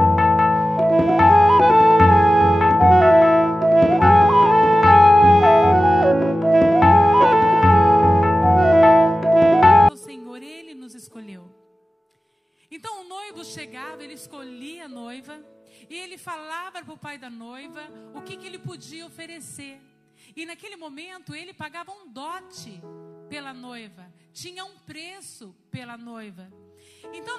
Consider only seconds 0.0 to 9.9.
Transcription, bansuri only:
0, 0, Header, 1, 2, 480
1, 0, Start_track
1, 0, Tempo, 404313
1, 2372, Time_signature, 7, 2, 24, 8
1, 5245, Tempo, 400267
1, 11806, End_track
2, 0, Start_track
2, 0, Title_t, "Bansuri"
2, 0, Program_c, 0, 73
2, 922, Note_on_c, 0, 76, 74
2, 1281, Note_on_c, 0, 78, 78
2, 1299, Note_off_c, 0, 76, 0
2, 1408, Note_on_c, 0, 81, 84
2, 1425, Note_off_c, 0, 78, 0
2, 1452, Note_on_c, 0, 80, 91
2, 1464, Note_off_c, 0, 81, 0
2, 1773, Note_on_c, 0, 83, 91
2, 1791, Note_off_c, 0, 80, 0
2, 1889, Note_on_c, 0, 80, 88
2, 1907, Note_off_c, 0, 83, 0
2, 2020, Note_off_c, 0, 80, 0
2, 2020, Note_on_c, 0, 81, 88
2, 2358, Note_off_c, 0, 81, 0
2, 2365, Note_on_c, 0, 80, 91
2, 3041, Note_off_c, 0, 80, 0
2, 3326, Note_on_c, 0, 78, 95
2, 3575, Note_on_c, 0, 76, 90
2, 3593, Note_off_c, 0, 78, 0
2, 4052, Note_off_c, 0, 76, 0
2, 4288, Note_on_c, 0, 76, 89
2, 4636, Note_on_c, 0, 78, 91
2, 4654, Note_off_c, 0, 76, 0
2, 4734, Note_off_c, 0, 78, 0
2, 4741, Note_on_c, 0, 81, 98
2, 4786, Note_on_c, 0, 80, 107
2, 4798, Note_off_c, 0, 81, 0
2, 5097, Note_on_c, 0, 85, 71
2, 5114, Note_off_c, 0, 80, 0
2, 5123, Note_on_c, 0, 83, 97
2, 5141, Note_off_c, 0, 85, 0
2, 5236, Note_off_c, 0, 83, 0
2, 5236, Note_on_c, 0, 83, 84
2, 5294, Note_on_c, 0, 81, 92
2, 5306, Note_off_c, 0, 83, 0
2, 5723, Note_off_c, 0, 81, 0
2, 5723, Note_on_c, 0, 81, 107
2, 5781, Note_on_c, 0, 80, 116
2, 5793, Note_off_c, 0, 81, 0
2, 6433, Note_off_c, 0, 80, 0
2, 6440, Note_on_c, 0, 78, 84
2, 6495, Note_on_c, 0, 76, 92
2, 6507, Note_off_c, 0, 78, 0
2, 6693, Note_on_c, 0, 78, 81
2, 6711, Note_off_c, 0, 76, 0
2, 6921, Note_off_c, 0, 78, 0
2, 6928, Note_on_c, 0, 80, 75
2, 7176, Note_on_c, 0, 73, 70
2, 7194, Note_off_c, 0, 80, 0
2, 7415, Note_off_c, 0, 73, 0
2, 7658, Note_on_c, 0, 76, 76
2, 8011, Note_on_c, 0, 78, 76
2, 8029, Note_off_c, 0, 76, 0
2, 8140, Note_on_c, 0, 80, 90
2, 8158, Note_off_c, 0, 78, 0
2, 8504, Note_on_c, 0, 83, 96
2, 8522, Note_off_c, 0, 80, 0
2, 8634, Note_on_c, 0, 81, 87
2, 8652, Note_off_c, 0, 83, 0
2, 9121, Note_off_c, 0, 81, 0
2, 9121, Note_on_c, 0, 81, 76
2, 9175, Note_on_c, 0, 80, 83
2, 9187, Note_off_c, 0, 81, 0
2, 9826, Note_off_c, 0, 80, 0
2, 10057, Note_on_c, 0, 78, 93
2, 10304, Note_on_c, 0, 76, 101
2, 10322, Note_off_c, 0, 78, 0
2, 10776, Note_off_c, 0, 76, 0
2, 11030, Note_on_c, 0, 76, 79
2, 11385, Note_on_c, 0, 78, 84
2, 11403, Note_off_c, 0, 76, 0
2, 11502, Note_on_c, 0, 81, 91
2, 11520, Note_off_c, 0, 78, 0
2, 11554, Note_on_c, 0, 80, 98
2, 11566, Note_off_c, 0, 81, 0
2, 11806, Note_off_c, 0, 80, 0
2, 11806, End_track
0, 0, End_of_file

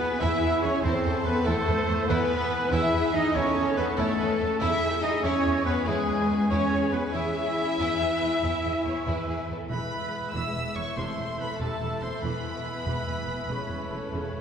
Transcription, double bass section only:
0, 0, Header, 1, 2, 480
1, 0, Start_track
1, 0, Key_signature, 4, "major"
1, 0, Tempo, 418702
1, 2398, Time_signature, 12, 3, 24, 8
1, 6719, Tempo, 427350
1, 11039, Tempo, 419874
1, 16413, End_track
2, 0, Start_track
2, 0, Title_t, "Double bass section"
2, 0, Program_c, 0, 48
2, 247, Note_on_c, 0, 40, 100
2, 339, Note_off_c, 0, 40, 0
2, 482, Note_on_c, 0, 40, 67
2, 573, Note_off_c, 0, 40, 0
2, 722, Note_on_c, 0, 40, 68
2, 814, Note_off_c, 0, 40, 0
2, 962, Note_on_c, 0, 40, 96
2, 1054, Note_off_c, 0, 40, 0
2, 1199, Note_on_c, 0, 40, 76
2, 1291, Note_off_c, 0, 40, 0
2, 1443, Note_on_c, 0, 40, 73
2, 1534, Note_off_c, 0, 40, 0
2, 1688, Note_on_c, 0, 40, 101
2, 1779, Note_off_c, 0, 40, 0
2, 1917, Note_on_c, 0, 40, 77
2, 2008, Note_off_c, 0, 40, 0
2, 2159, Note_on_c, 0, 40, 74
2, 2250, Note_off_c, 0, 40, 0
2, 2401, Note_on_c, 0, 40, 105
2, 2492, Note_off_c, 0, 40, 0
2, 3116, Note_on_c, 0, 40, 98
2, 3208, Note_off_c, 0, 40, 0
2, 3354, Note_on_c, 0, 40, 77
2, 3446, Note_off_c, 0, 40, 0
2, 3597, Note_on_c, 0, 40, 74
2, 3689, Note_off_c, 0, 40, 0
2, 3836, Note_on_c, 0, 40, 99
2, 3928, Note_off_c, 0, 40, 0
2, 4080, Note_on_c, 0, 40, 73
2, 4172, Note_off_c, 0, 40, 0
2, 4321, Note_on_c, 0, 40, 74
2, 4412, Note_off_c, 0, 40, 0
2, 4562, Note_on_c, 0, 40, 105
2, 4654, Note_off_c, 0, 40, 0
2, 4808, Note_on_c, 0, 40, 73
2, 4900, Note_off_c, 0, 40, 0
2, 5048, Note_on_c, 0, 40, 75
2, 5139, Note_off_c, 0, 40, 0
2, 5289, Note_on_c, 0, 40, 98
2, 5381, Note_off_c, 0, 40, 0
2, 6003, Note_on_c, 0, 40, 96
2, 6095, Note_off_c, 0, 40, 0
2, 6245, Note_on_c, 0, 40, 69
2, 6337, Note_off_c, 0, 40, 0
2, 6493, Note_on_c, 0, 40, 68
2, 6585, Note_off_c, 0, 40, 0
2, 6729, Note_on_c, 0, 40, 89
2, 6819, Note_off_c, 0, 40, 0
2, 6970, Note_on_c, 0, 40, 67
2, 7060, Note_off_c, 0, 40, 0
2, 7204, Note_on_c, 0, 40, 68
2, 7294, Note_off_c, 0, 40, 0
2, 7434, Note_on_c, 0, 40, 92
2, 7524, Note_off_c, 0, 40, 0
2, 7672, Note_on_c, 0, 40, 66
2, 7762, Note_off_c, 0, 40, 0
2, 7920, Note_on_c, 0, 40, 65
2, 8009, Note_off_c, 0, 40, 0
2, 8159, Note_on_c, 0, 40, 88
2, 8249, Note_off_c, 0, 40, 0
2, 8882, Note_on_c, 0, 40, 87
2, 8972, Note_off_c, 0, 40, 0
2, 9119, Note_on_c, 0, 40, 62
2, 9208, Note_off_c, 0, 40, 0
2, 9362, Note_on_c, 0, 40, 64
2, 9451, Note_off_c, 0, 40, 0
2, 9599, Note_on_c, 0, 40, 89
2, 9689, Note_off_c, 0, 40, 0
2, 9839, Note_on_c, 0, 40, 59
2, 9929, Note_off_c, 0, 40, 0
2, 10070, Note_on_c, 0, 40, 63
2, 10160, Note_off_c, 0, 40, 0
2, 10314, Note_on_c, 0, 40, 86
2, 10404, Note_off_c, 0, 40, 0
2, 10553, Note_on_c, 0, 40, 62
2, 10643, Note_off_c, 0, 40, 0
2, 10797, Note_on_c, 0, 40, 65
2, 10887, Note_off_c, 0, 40, 0
2, 11034, Note_on_c, 0, 28, 74
2, 11126, Note_off_c, 0, 28, 0
2, 11766, Note_on_c, 0, 28, 69
2, 11857, Note_off_c, 0, 28, 0
2, 12009, Note_on_c, 0, 28, 53
2, 12100, Note_off_c, 0, 28, 0
2, 12248, Note_on_c, 0, 28, 48
2, 12340, Note_off_c, 0, 28, 0
2, 12483, Note_on_c, 0, 28, 69
2, 12575, Note_off_c, 0, 28, 0
2, 12725, Note_on_c, 0, 28, 48
2, 12816, Note_off_c, 0, 28, 0
2, 12960, Note_on_c, 0, 28, 48
2, 13052, Note_off_c, 0, 28, 0
2, 13199, Note_on_c, 0, 28, 68
2, 13291, Note_off_c, 0, 28, 0
2, 13437, Note_on_c, 0, 28, 49
2, 13529, Note_off_c, 0, 28, 0
2, 13681, Note_on_c, 0, 28, 51
2, 13773, Note_off_c, 0, 28, 0
2, 13920, Note_on_c, 0, 28, 72
2, 14012, Note_off_c, 0, 28, 0
2, 14634, Note_on_c, 0, 28, 67
2, 14725, Note_off_c, 0, 28, 0
2, 14881, Note_on_c, 0, 28, 46
2, 14972, Note_off_c, 0, 28, 0
2, 15123, Note_on_c, 0, 28, 49
2, 15215, Note_off_c, 0, 28, 0
2, 15359, Note_on_c, 0, 28, 68
2, 15451, Note_off_c, 0, 28, 0
2, 15600, Note_on_c, 0, 28, 48
2, 15692, Note_off_c, 0, 28, 0
2, 15835, Note_on_c, 0, 28, 47
2, 15927, Note_off_c, 0, 28, 0
2, 16080, Note_on_c, 0, 28, 66
2, 16171, Note_off_c, 0, 28, 0
2, 16321, Note_on_c, 0, 28, 49
2, 16412, Note_off_c, 0, 28, 0
2, 16413, End_track
0, 0, End_of_file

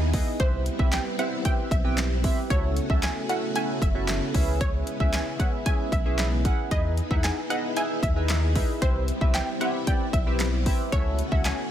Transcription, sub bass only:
0, 0, Header, 1, 2, 480
1, 0, Start_track
1, 0, Tempo, 526316
1, 364, Time_signature, 4, 2, 24, 8
1, 10677, End_track
2, 0, Start_track
2, 0, Title_t, "Sub bass"
2, 0, Program_c, 0, 38
2, 0, Note_on_c, 0, 39, 94
2, 171, Note_off_c, 0, 39, 0
2, 364, Note_on_c, 0, 36, 107
2, 628, Note_off_c, 0, 36, 0
2, 722, Note_on_c, 0, 36, 94
2, 899, Note_off_c, 0, 36, 0
2, 1561, Note_on_c, 0, 35, 96
2, 2091, Note_off_c, 0, 35, 0
2, 2284, Note_on_c, 0, 37, 111
2, 2548, Note_off_c, 0, 37, 0
2, 2643, Note_on_c, 0, 37, 88
2, 2819, Note_off_c, 0, 37, 0
2, 3481, Note_on_c, 0, 30, 91
2, 3835, Note_off_c, 0, 30, 0
2, 3964, Note_on_c, 0, 37, 102
2, 4404, Note_off_c, 0, 37, 0
2, 4562, Note_on_c, 0, 37, 94
2, 4739, Note_off_c, 0, 37, 0
2, 5401, Note_on_c, 0, 35, 94
2, 5931, Note_off_c, 0, 35, 0
2, 6122, Note_on_c, 0, 40, 112
2, 6387, Note_off_c, 0, 40, 0
2, 6482, Note_on_c, 0, 40, 88
2, 6659, Note_off_c, 0, 40, 0
2, 7321, Note_on_c, 0, 39, 93
2, 7850, Note_off_c, 0, 39, 0
2, 8043, Note_on_c, 0, 36, 109
2, 8307, Note_off_c, 0, 36, 0
2, 8401, Note_on_c, 0, 36, 94
2, 8578, Note_off_c, 0, 36, 0
2, 9241, Note_on_c, 0, 35, 94
2, 9771, Note_off_c, 0, 35, 0
2, 9963, Note_on_c, 0, 37, 108
2, 10228, Note_off_c, 0, 37, 0
2, 10323, Note_on_c, 0, 37, 87
2, 10499, Note_off_c, 0, 37, 0
2, 10677, End_track
0, 0, End_of_file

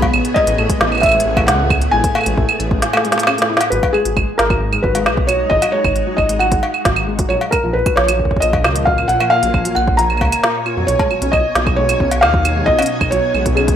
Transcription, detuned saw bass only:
0, 0, Header, 1, 2, 480
1, 0, Start_track
1, 0, Tempo, 447761
1, 146, Time_signature, 4, 2, 24, 8
1, 14750, End_track
2, 0, Start_track
2, 0, Title_t, "Detuned saw bass"
2, 0, Program_c, 0, 39
2, 145, Note_on_c, 0, 33, 101
2, 224, Note_off_c, 0, 33, 0
2, 505, Note_on_c, 0, 33, 93
2, 584, Note_off_c, 0, 33, 0
2, 625, Note_on_c, 0, 33, 99
2, 704, Note_off_c, 0, 33, 0
2, 865, Note_on_c, 0, 33, 88
2, 1279, Note_off_c, 0, 33, 0
2, 1345, Note_on_c, 0, 33, 100
2, 1586, Note_on_c, 0, 37, 98
2, 1602, Note_off_c, 0, 33, 0
2, 1999, Note_off_c, 0, 37, 0
2, 2067, Note_on_c, 0, 33, 101
2, 2145, Note_off_c, 0, 33, 0
2, 2426, Note_on_c, 0, 33, 91
2, 2504, Note_off_c, 0, 33, 0
2, 2546, Note_on_c, 0, 33, 102
2, 2624, Note_off_c, 0, 33, 0
2, 2785, Note_on_c, 0, 33, 88
2, 3026, Note_off_c, 0, 33, 0
2, 3985, Note_on_c, 0, 32, 102
2, 4064, Note_off_c, 0, 32, 0
2, 4345, Note_on_c, 0, 32, 87
2, 4424, Note_off_c, 0, 32, 0
2, 4466, Note_on_c, 0, 32, 99
2, 4544, Note_off_c, 0, 32, 0
2, 4704, Note_on_c, 0, 32, 86
2, 5118, Note_off_c, 0, 32, 0
2, 5186, Note_on_c, 0, 32, 101
2, 5424, Note_on_c, 0, 35, 92
2, 5440, Note_off_c, 0, 32, 0
2, 5839, Note_off_c, 0, 35, 0
2, 5905, Note_on_c, 0, 32, 98
2, 5984, Note_off_c, 0, 32, 0
2, 6266, Note_on_c, 0, 32, 90
2, 6344, Note_off_c, 0, 32, 0
2, 6385, Note_on_c, 0, 32, 97
2, 6464, Note_off_c, 0, 32, 0
2, 6626, Note_on_c, 0, 32, 87
2, 7039, Note_off_c, 0, 32, 0
2, 7346, Note_on_c, 0, 32, 80
2, 7759, Note_off_c, 0, 32, 0
2, 7826, Note_on_c, 0, 34, 99
2, 7904, Note_off_c, 0, 34, 0
2, 8185, Note_on_c, 0, 34, 89
2, 8264, Note_off_c, 0, 34, 0
2, 8305, Note_on_c, 0, 34, 103
2, 8384, Note_off_c, 0, 34, 0
2, 8545, Note_on_c, 0, 34, 86
2, 8959, Note_off_c, 0, 34, 0
2, 9026, Note_on_c, 0, 34, 98
2, 9266, Note_on_c, 0, 37, 93
2, 9282, Note_off_c, 0, 34, 0
2, 9679, Note_off_c, 0, 37, 0
2, 9745, Note_on_c, 0, 34, 103
2, 9824, Note_off_c, 0, 34, 0
2, 10106, Note_on_c, 0, 34, 85
2, 10185, Note_off_c, 0, 34, 0
2, 10226, Note_on_c, 0, 34, 103
2, 10305, Note_off_c, 0, 34, 0
2, 10466, Note_on_c, 0, 34, 85
2, 10946, Note_on_c, 0, 37, 87
2, 10962, Note_off_c, 0, 34, 0
2, 11024, Note_off_c, 0, 37, 0
2, 11546, Note_on_c, 0, 41, 94
2, 11624, Note_off_c, 0, 41, 0
2, 11665, Note_on_c, 0, 35, 99
2, 11744, Note_off_c, 0, 35, 0
2, 12025, Note_on_c, 0, 35, 87
2, 12104, Note_off_c, 0, 35, 0
2, 12146, Note_on_c, 0, 35, 100
2, 12225, Note_off_c, 0, 35, 0
2, 12385, Note_on_c, 0, 35, 83
2, 12799, Note_off_c, 0, 35, 0
2, 12866, Note_on_c, 0, 35, 98
2, 13104, Note_on_c, 0, 39, 92
2, 13121, Note_off_c, 0, 35, 0
2, 13519, Note_off_c, 0, 39, 0
2, 13586, Note_on_c, 0, 35, 102
2, 13664, Note_off_c, 0, 35, 0
2, 13946, Note_on_c, 0, 35, 87
2, 14024, Note_off_c, 0, 35, 0
2, 14065, Note_on_c, 0, 35, 99
2, 14144, Note_off_c, 0, 35, 0
2, 14304, Note_on_c, 0, 35, 86
2, 14719, Note_off_c, 0, 35, 0
2, 14750, End_track
0, 0, End_of_file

